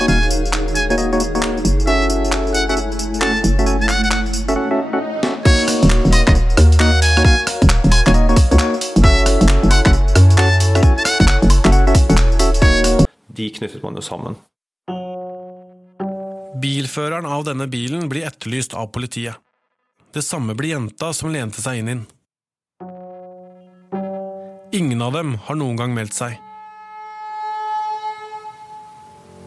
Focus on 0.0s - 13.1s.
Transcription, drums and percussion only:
0.01 tambourine soft
0.08 tambourine soft
0.23 tambourine soft
0.30 tambourine medium
0.45 tambourine soft
0.53 clap loud
0.53 tambourine soft
0.68 tambourine soft
0.75 tambourine medium
0.90 tambourine soft
0.98 tambourine soft
1.13 tambourine soft
1.20 tambourine medium
1.35 tambourine soft
1.42 clap loud
1.42 tambourine soft
1.57 tambourine soft
1.65 tambourine medium
1.80 tambourine soft
1.87 tambourine soft
2.02 tambourine soft
2.10 tambourine medium
2.25 tambourine soft
2.32 clap loud
2.32 tambourine soft
2.47 tambourine soft
2.54 tambourine medium
2.69 tambourine soft
2.77 tambourine soft
2.92 tambourine soft
2.99 tambourine medium
3.14 tambourine soft
3.22 clap loud
3.22 tambourine soft
3.37 tambourine soft
3.44 tambourine medium
3.59 tambourine soft
3.66 tambourine soft
3.81 tambourine soft
3.89 clap medium
3.89 tambourine medium
4.04 tambourine soft
4.11 clap loud
4.11 tambourine soft
4.26 tambourine soft
4.33 tambourine medium
4.48 tambourine soft
5.23 snare medium
5.45 kick loud
5.45 crash loud
5.45 tambourine soft
5.60 tambourine soft
5.68 cross-stick medium
5.68 open hi-hat loud
5.68 tambourine medium
5.83 closed hi-hat medium
5.83 tambourine soft
5.90 clap loud
5.90 tambourine soft
6.05 tambourine soft
6.13 open hi-hat loud
6.13 tambourine medium
6.13 high woodblock medium
6.27 kick loud
6.27 clap medium
6.27 closed hi-hat medium
6.27 tambourine soft
6.27 high woodblock medium
6.35 closed hi-hat soft
6.35 tambourine soft
6.50 tambourine soft
6.57 cross-stick medium
6.57 open hi-hat loud
6.57 tambourine medium
6.72 closed hi-hat medium
6.72 tambourine soft
6.80 clap loud
6.80 tambourine soft
6.95 tambourine soft
7.02 open hi-hat loud
7.02 tambourine medium
7.17 cross-stick medium
7.17 closed hi-hat medium
7.17 tambourine soft
7.24 kick loud
7.24 tambourine soft
7.39 tambourine soft
7.47 cross-stick medium
7.47 open hi-hat loud
7.47 tambourine medium
7.62 kick medium
7.62 closed hi-hat medium
7.62 tambourine soft
7.69 clap loud
7.69 tambourine soft
7.84 closed hi-hat soft
7.84 tambourine soft
7.92 open hi-hat loud
7.92 tambourine medium
7.92 high woodblock medium
8.07 clap medium
8.07 closed hi-hat medium
8.07 tambourine soft
8.14 closed hi-hat soft
8.14 tambourine soft
8.29 tambourine soft
8.36 kick loud
8.36 open hi-hat loud
8.36 tambourine medium
8.51 closed hi-hat medium
8.51 tambourine soft
8.59 clap loud
8.59 tambourine soft
8.74 tambourine soft
8.81 open hi-hat loud
8.81 tambourine medium
8.96 closed hi-hat medium
8.96 tambourine soft
9.04 kick loud
9.04 tambourine soft
9.19 tambourine soft
9.26 cross-stick medium
9.26 open hi-hat loud
9.26 tambourine medium
9.41 closed hi-hat medium
9.41 tambourine soft
9.48 clap loud
9.48 tambourine soft
9.63 tambourine soft
9.71 open hi-hat loud
9.71 tambourine medium
9.71 high woodblock medium
9.86 kick loud
9.86 clap medium
9.86 closed hi-hat medium
9.86 tambourine soft
9.86 high woodblock medium
9.93 closed hi-hat soft
9.93 tambourine soft
10.08 tambourine soft
10.15 cross-stick medium
10.15 open hi-hat loud
10.15 tambourine medium
10.30 closed hi-hat medium
10.30 tambourine soft
10.38 clap loud
10.38 tambourine soft
10.53 tambourine soft
10.60 open hi-hat loud
10.60 tambourine medium
10.75 cross-stick medium
10.75 closed hi-hat medium
10.75 tambourine soft
10.83 kick loud
10.83 tambourine soft
10.98 tambourine soft
11.05 cross-stick medium
11.05 open hi-hat loud
11.05 tambourine medium
11.20 kick medium
11.20 closed hi-hat medium
11.20 tambourine soft
11.28 clap loud
11.28 tambourine soft
11.42 closed hi-hat soft
11.42 tambourine soft
11.50 open hi-hat medium
11.50 tambourine medium
11.50 high woodblock medium
11.65 clap medium
11.65 closed hi-hat medium
11.65 tambourine soft
11.72 closed hi-hat soft
11.72 tambourine soft
11.87 tambourine soft
11.95 kick loud
11.95 open hi-hat loud
11.95 tambourine medium
12.10 closed hi-hat medium
12.10 tambourine soft
12.17 clap loud
12.17 tambourine soft
12.32 tambourine soft
12.39 open hi-hat loud
12.39 tambourine medium
12.54 closed hi-hat medium
12.54 tambourine soft
12.62 kick loud
12.62 tambourine soft
12.77 tambourine soft
12.84 cross-stick medium
12.84 open hi-hat loud
12.84 tambourine medium
12.99 closed hi-hat medium
12.99 tambourine soft

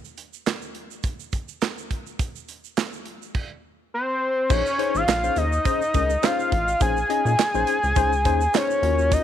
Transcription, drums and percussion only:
0.05 shaker soft
0.17 closed hi-hat medium
0.17 shaker soft
0.33 shaker medium
0.46 snare loud
0.46 clap medium
0.46 closed hi-hat medium
0.46 shaker medium
0.62 shaker soft
0.75 closed hi-hat medium
0.91 shaker soft
1.03 kick loud
1.03 closed hi-hat medium
1.03 shaker medium
1.20 shaker soft
1.32 kick medium
1.32 closed hi-hat medium
1.32 shaker soft
1.48 shaker medium
1.61 snare loud
1.61 clap medium
1.61 closed hi-hat medium
1.61 shaker medium
1.78 shaker medium
1.91 kick medium
1.91 closed hi-hat medium
2.06 shaker soft
2.19 kick loud
2.19 closed hi-hat medium
2.19 shaker medium
2.36 shaker soft
2.48 closed hi-hat medium
2.48 shaker soft
2.64 shaker soft
2.77 snare loud
2.77 clap medium
2.77 closed hi-hat medium
2.77 shaker medium
2.93 shaker medium
3.06 closed hi-hat medium
3.22 shaker soft
3.35 kick loud
3.35 crash medium
4.50 kick loud
4.50 crash loud
4.50 shaker medium
4.66 shaker medium
4.79 closed hi-hat medium
4.95 shaker medium
5.08 snare loud
5.08 clap loud
5.08 closed hi-hat medium
5.08 shaker medium
5.24 shaker medium
5.36 closed hi-hat medium
5.36 shaker medium
5.53 shaker medium
5.65 kick loud
5.65 closed hi-hat medium
5.65 shaker medium
5.82 shaker medium
5.94 kick loud
5.94 closed hi-hat medium
5.94 shaker medium
6.10 shaker medium
6.23 snare loud
6.23 clap loud
6.23 closed hi-hat loud
6.23 shaker medium
6.40 shaker medium
6.52 kick medium
6.52 closed hi-hat medium
6.68 shaker medium
6.81 kick loud
6.81 closed hi-hat medium
6.81 shaker medium
6.97 shaker medium
7.10 closed hi-hat medium
7.26 shaker medium
7.39 snare loud
7.39 clap loud
7.39 closed hi-hat medium
7.39 shaker medium
7.55 shaker medium
7.67 closed hi-hat medium
7.67 shaker medium
7.83 shaker soft
7.96 kick loud
7.96 closed hi-hat medium
7.96 shaker medium
8.13 shaker medium
8.25 kick loud
8.25 closed hi-hat medium
8.25 shaker medium
8.41 shaker medium
8.54 snare loud
8.54 clap loud
8.54 closed hi-hat loud
8.54 shaker medium
8.70 shaker medium
8.83 closed hi-hat medium
8.99 shaker soft
9.12 kick loud
9.12 closed hi-hat medium
9.12 shaker medium

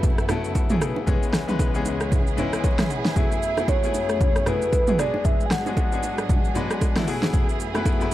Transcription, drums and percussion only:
0.03 kick loud
0.03 low conga medium
0.03 shaker medium
0.18 cross-stick medium
0.18 shaker soft
0.29 cross-stick loud
0.29 low bongo medium
0.29 low conga medium
0.29 shaker medium
0.44 shaker medium
0.55 kick medium
0.55 high bongo medium
0.55 shaker medium
0.70 mid tom loud
0.70 shaker medium
0.81 cross-stick medium
0.81 high bongo medium
0.81 shaker medium
0.96 low bongo medium
1.07 kick loud
1.07 low conga medium
1.07 shaker medium
1.23 shaker medium
1.33 cross-stick medium
1.33 snare medium
1.33 shaker loud
1.48 mid tom medium
1.48 low bongo medium
1.48 shaker medium
1.59 kick medium
1.59 high bongo medium
1.59 shaker medium
1.75 shaker medium
1.85 low bongo medium
1.85 shaker loud
2.00 cross-stick medium
2.00 shaker soft
2.12 kick loud
2.12 low conga medium
2.12 shaker medium
2.27 shaker soft
2.38 low bongo medium
2.38 low conga medium
2.38 shaker medium
2.53 cross-stick medium
2.53 shaker medium
2.64 kick medium
2.64 high bongo medium
2.64 shaker medium
2.78 cross-stick loud
2.78 snare medium
2.78 mid tom loud
2.78 shaker medium
2.90 high bongo medium
2.90 shaker medium
3.05 snare medium
3.05 low bongo medium
3.05 shaker soft
3.16 kick loud
3.16 low conga medium
3.16 shaker medium
3.32 shaker medium
3.43 shaker loud
3.57 cross-stick medium
3.57 low bongo medium
3.57 shaker medium
3.68 kick medium
3.68 high bongo medium
3.68 shaker medium
3.84 shaker medium
3.94 low bongo medium
3.94 shaker loud
4.09 cross-stick medium
4.09 shaker soft
4.21 kick loud
4.21 low conga medium
4.21 shaker medium
4.36 cross-stick medium
4.36 shaker soft
4.46 cross-stick medium
4.46 low bongo medium
4.46 low conga medium
4.46 shaker medium
4.62 shaker medium
4.73 kick medium
4.73 high bongo medium
4.73 shaker medium
4.87 mid tom medium
4.87 shaker medium
4.99 cross-stick medium
4.99 high bongo medium
4.99 shaker medium
5.14 low bongo medium
5.25 kick loud
5.25 low conga medium
5.25 shaker medium
5.40 shaker medium
5.51 cross-stick medium
5.51 snare medium
5.51 shaker loud
5.66 low bongo medium
5.66 shaker medium
5.77 kick medium
5.77 high bongo medium
5.77 shaker medium
5.92 shaker soft
6.03 low bongo medium
6.03 shaker loud
6.18 cross-stick medium
6.18 shaker medium
6.29 kick loud
6.29 low conga medium
6.29 shaker medium
6.45 shaker soft
6.55 low bongo medium
6.55 low conga medium
6.55 shaker medium
6.71 cross-stick medium
6.71 shaker medium
6.81 kick medium
6.81 high bongo medium
6.81 shaker medium
6.96 cross-stick loud
6.96 snare medium
6.96 mid tom medium
6.96 shaker medium
7.08 open hi-hat medium
7.08 high bongo medium
7.08 shaker medium
7.23 snare medium
7.23 low bongo medium
7.34 kick loud
7.34 low conga medium
7.34 shaker medium
7.49 shaker medium
7.60 shaker medium
7.75 cross-stick medium
7.75 low bongo medium
7.75 shaker medium
7.85 kick medium
7.85 high bongo medium
7.85 shaker medium
8.01 shaker soft

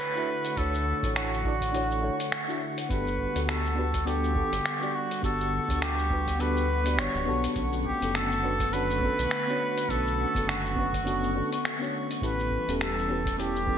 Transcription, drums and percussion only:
0.00 shaker medium
0.16 shaker soft
0.45 closed hi-hat medium
0.45 shaker medium
0.57 kick loud
0.57 closed hi-hat soft
0.57 shaker medium
0.75 shaker soft
1.03 kick loud
1.03 closed hi-hat soft
1.03 shaker medium
1.16 finger snap medium
1.16 closed hi-hat soft
1.16 shaker medium
1.34 shaker soft
1.45 kick medium
1.61 kick medium
1.61 closed hi-hat medium
1.61 shaker medium
1.75 closed hi-hat soft
1.75 shaker soft
1.92 shaker soft
2.20 closed hi-hat medium
2.20 shaker medium
2.32 finger snap loud
2.32 closed hi-hat soft
2.32 shaker medium
2.49 shaker soft
2.78 closed hi-hat medium
2.78 shaker medium
2.90 kick loud
2.90 closed hi-hat soft
2.90 shaker medium
3.08 shaker soft
3.19 kick medium
3.36 closed hi-hat soft
3.36 shaker medium
3.49 finger snap medium
3.49 closed hi-hat soft
3.49 shaker medium
3.66 shaker soft
3.94 kick loud
3.94 closed hi-hat medium
3.94 shaker medium
4.07 closed hi-hat soft
4.07 shaker medium
4.24 shaker soft
4.36 kick loud
4.53 closed hi-hat medium
4.53 shaker medium
4.66 finger snap medium
4.66 closed hi-hat soft
4.66 shaker medium
4.82 shaker soft
5.11 closed hi-hat medium
5.11 shaker medium
5.23 kick loud
5.23 closed hi-hat soft
5.23 shaker medium
5.41 shaker soft
5.69 kick loud
5.69 closed hi-hat soft
5.69 shaker medium
5.82 finger snap medium
5.82 closed hi-hat soft
5.82 shaker medium
5.99 shaker soft
6.10 kick medium
6.27 kick medium
6.27 closed hi-hat medium
6.27 shaker medium
6.40 closed hi-hat soft
6.40 shaker soft
6.57 shaker soft
6.86 closed hi-hat medium
6.86 shaker medium
6.99 finger snap medium
6.99 closed hi-hat soft
6.99 shaker medium
7.15 shaker soft
7.44 closed hi-hat medium
7.44 shaker medium
7.56 kick loud
7.56 closed hi-hat soft
7.56 shaker medium
7.73 shaker soft
7.85 kick medium
8.02 closed hi-hat soft
8.02 shaker medium
8.15 finger snap medium
8.15 closed hi-hat soft
8.15 shaker medium
8.32 shaker soft
8.60 kick medium
8.60 closed hi-hat soft
8.60 shaker medium
8.73 closed hi-hat soft
8.73 shaker soft
8.91 shaker soft
9.02 kick loud
9.19 closed hi-hat medium
9.19 shaker medium
9.31 finger snap medium
9.31 closed hi-hat soft
9.31 shaker medium
9.49 shaker soft
9.78 closed hi-hat medium
9.78 shaker medium
9.89 kick loud
9.89 closed hi-hat soft
9.89 shaker soft
10.08 shaker soft
10.35 kick medium
10.35 closed hi-hat soft
10.35 shaker medium
10.49 finger snap medium
10.49 closed hi-hat soft
10.49 shaker medium
10.66 shaker soft
10.77 kick medium
10.93 kick medium
10.93 closed hi-hat medium
10.93 shaker medium
11.07 closed hi-hat soft
11.07 shaker soft
11.24 shaker soft
11.53 closed hi-hat medium
11.53 shaker medium
11.65 finger snap medium
11.65 closed hi-hat soft
11.65 shaker medium
11.83 shaker soft
12.11 closed hi-hat medium
12.11 shaker medium
12.22 kick loud
12.22 closed hi-hat soft
12.22 shaker medium
12.40 shaker soft
12.51 kick medium
12.69 closed hi-hat soft
12.69 shaker medium
12.81 finger snap medium
12.81 closed hi-hat soft
12.81 shaker soft
12.99 shaker soft
13.26 kick loud
13.26 closed hi-hat medium
13.26 shaker medium
13.40 closed hi-hat soft
13.40 shaker soft
13.56 shaker soft
13.67 kick medium

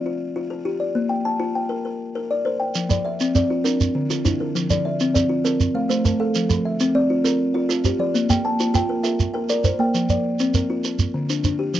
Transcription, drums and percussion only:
2.75 shekere medium
2.90 shekere medium
3.20 shekere medium
3.35 shekere medium
3.65 shekere medium
3.81 shekere medium
4.10 shekere medium
4.25 shekere medium
4.56 shekere medium
4.70 shekere medium
5.00 shekere medium
5.16 shekere medium
5.45 shekere medium
5.60 shekere medium
5.90 shekere medium
6.05 shekere medium
6.35 shekere medium
6.50 shekere medium
6.80 shekere medium
7.25 shekere medium
7.70 shekere medium
7.85 shekere medium
8.15 shekere medium
8.30 shekere medium
8.60 shekere medium
8.75 shekere medium
9.04 shekere medium
9.20 shekere medium
9.49 shekere medium
9.64 shekere medium
9.95 shekere medium
10.09 shekere medium
10.39 shekere medium
10.54 shekere medium
10.84 shekere medium
10.99 shekere medium
11.30 shekere medium
11.44 shekere medium
11.74 shekere soft

